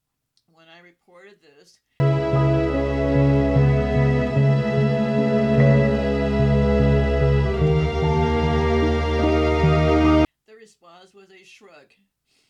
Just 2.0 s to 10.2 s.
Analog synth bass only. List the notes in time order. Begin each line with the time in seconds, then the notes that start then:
Already playing: C#3
2.33 C#3
2.74 C#4
3.15 C#3
3.55 C#3
3.95 C#3
4.36 C#3
4.77 C#3
5.18 C#3
5.58 C#3
5.98 C#4
6.39 C#3
6.79 C#3
7.21 C#3
7.61 D#3
8.02 D#3
8.42 D#3
8.82 D#3
9.23 D#4
9.63 D#3
10.03 D#3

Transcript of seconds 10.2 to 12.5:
the response was a shrug.